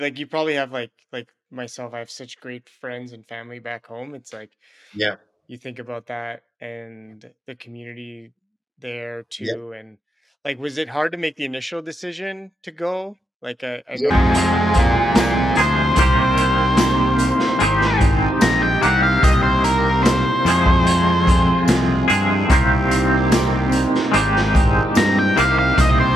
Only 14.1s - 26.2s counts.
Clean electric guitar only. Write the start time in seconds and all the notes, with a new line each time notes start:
Already playing: F2 C3 F3 G#3 C4 G#4
15.57 F2 C3 F3 G#3 C4 G#4
15.97 C3 D#3 A#3 C4 G4
17.59 G#3 C4 D#4 G4
18.81 C3 D#3 A#3 C4 G4
20.45 F2 C3 F3 G#3 C4 G#4
22.08 F2 C3 F3 G#3 C4 G#4
22.49 C3 D#3 A#3 C4 G4
24.12 G#3 C4 D#4 G4
25.36 C3 D#3 A#3 C4 G4